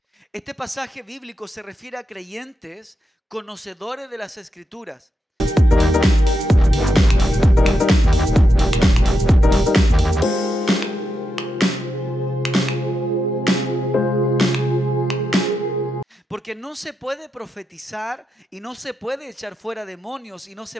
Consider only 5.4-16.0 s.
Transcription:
Already playing: D#4 G4 A#4 G5
5.48 shaker
5.57 kick, shaker
5.71 D#2 G3 D#4 A#4, shaker
5.80 open hi-hat
5.94 G3 D#4 A#4, shaker
6.03 kick, snare, shaker
6.17 shaker
6.27 open hi-hat
6.41 shaker
6.50 D#1, kick, shaker
6.64 shaker
6.73 G1, open hi-hat
6.87 shaker
6.96 kick, snare, shaker
7.10 D#1, finger snap, shaker
7.20 open hi-hat
7.34 D#1, shaker
7.43 kick, shaker
7.57 G3 D#4 A#4, shaker
7.66 finger snap, open hi-hat
7.80 G3 D#4 A#4, shaker
7.89 kick, snare, shaker
8.03 D#2, shaker
8.13 open hi-hat
8.27 D#1, shaker
8.36 kick, shaker
8.50 shaker
8.59 open hi-hat
8.73 D#1, finger snap, shaker
8.82 kick, snare, shaker
8.96 finger snap, shaker
9.06 open hi-hat
9.20 D#1, shaker
9.29 kick, shaker
9.43 D#1 G3 D#4 A#4, shaker
9.52 open hi-hat
9.66 G3 D#4 A#4, shaker
9.75 kick, snare, shaker
9.89 D#2, shaker
9.99 open hi-hat
10.13 shaker
10.22 C3 G#3 F4 G#4 C5, crash
10.33 C5
10.45 G#4
10.69 snare
10.74 G#5
10.82 finger snap
11.38 finger snap
11.62 snare
12.45 finger snap
12.55 snare
12.69 finger snap
13.48 snare
13.94 G#3 F4 C5
14.41 snare
14.55 finger snap
14.71 A#4
15.10 finger snap
15.34 snare

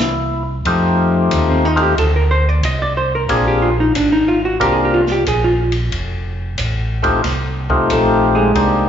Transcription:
Already playing: C2 E4
0.00 snare, closed hi-hat
0.65 F2 A3 C4 D#4 F4 G4, ride
1.31 D#2, hi-hat pedal, ride
1.50 C4
1.65 D#4
1.76 A3 C4 D#4 F4 G4, ride
1.82 G4
1.97 D2 A4, ride
2.16 A#4
2.31 C5
2.49 D5
2.63 C2 D#5, hi-hat pedal, ride
2.82 D5
2.97 C5
3.15 A#4
3.29 A#1 A#3 C4 D4 F4 G#4, ride
3.48 G4
3.62 F4
3.80 D#4
3.95 G#1 D4, hi-hat pedal, ride
4.12 D#4
4.28 F4
4.45 F#4
4.60 C2 A#3 C4 D4 F4 G4 A#4, ride
4.74 G#4
4.85 G4
4.94 F4
5.06 snare
5.11 G4
5.26 A#1 G#4, hi-hat pedal, ride
5.44 F4
5.72 ride
5.92 F1, ride
6.58 A1, hi-hat pedal, ride
7.03 A3 C4 D#4 F4 G4, kick, ride
7.24 C2, snare, ride
7.69 A3 C4 D#4 F4 G4, kick
7.89 A#1 A3 A4, hi-hat pedal, ride
8.35 G#3 G#4
8.55 C2 A#3 C4 D4 D#4 G4, ride

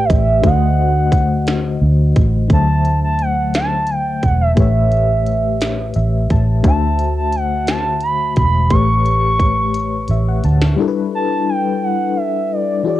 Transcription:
Already playing: A2 A3 G4 B4 D5
0.05 D#5
0.10 A1 E5, kick, closed hi-hat
0.42 D2 D3 A3 F#4 C5, kick, closed hi-hat
0.47 D#5 F#5
1.12 kick, closed hi-hat
1.47 snare, closed hi-hat
1.82 D2
2.16 A1, kick, closed hi-hat
2.48 D2 D3 F#3 A3, kick, closed hi-hat
2.52 C5 E5 A5
2.85 closed hi-hat
3.04 A5
3.19 F#5, closed hi-hat
3.54 A5, snare, closed hi-hat
3.87 G5, closed hi-hat
4.23 E1 F#5, kick, closed hi-hat
4.41 E5
4.55 A1 A2 A3 G4 B4, kick, closed hi-hat
4.60 C#5 E5
4.92 closed hi-hat
5.26 closed hi-hat
5.61 snare, closed hi-hat
5.94 A1 E5, closed hi-hat
6.30 A1 A5, kick, closed hi-hat
6.63 D2 D3 A3 F#4 A5, kick, closed hi-hat
6.67 C5 E5
6.99 closed hi-hat
7.17 A5
7.33 F#5, closed hi-hat
7.67 A5, snare, closed hi-hat
8.01 B5, closed hi-hat
8.36 E1 B5, kick, closed hi-hat
8.70 A1 A2 A3 G4 B4 C#6, kick, closed hi-hat
8.75 C#5
9.06 closed hi-hat
9.40 kick, closed hi-hat
9.74 closed hi-hat
10.08 A1 E5, closed hi-hat
10.28 F#5
10.44 D2 A5, closed hi-hat
10.62 snare
10.76 G3 D4 E4 A4
10.81 A#4
10.88 B4
11.15 A5
11.49 G5
11.83 F#5
12.16 E5
12.52 D5
12.83 E3 E4 F#4 G#4 D5
12.89 C#5
12.95 D5

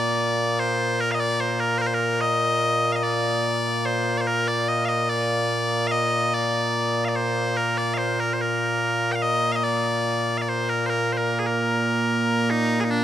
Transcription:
Already playing: A#2 A#3 D5
0.59 C5
1.00 A#4
1.11 D#5 F5
1.20 D5
1.40 C5
1.60 A#4
1.78 A#4 C5
1.86 C5
1.94 A#4
2.21 D#5
2.92 D#5 F5
3.03 D5
3.85 C5
4.17 C5 D5
4.27 A#4
4.48 D5
4.69 D#5
4.85 D#5 F5
5.10 D5
5.87 F5
5.92 D#5
6.34 D5
7.05 D5 F5
7.16 C5
7.57 A#4
7.77 D5
7.94 C5 F5
8.20 A#4
8.33 C5
8.41 A#4
9.12 F5 G5
9.22 D#5
9.52 D#5 F5
9.64 D5
10.38 D5 F5
10.49 C5
10.69 A#4
10.86 A#4 C5
11.12 C5
11.17 A#4
11.39 G#4
11.47 A#4
12.51 D#4
12.80 D#4 G#4
12.91 D4

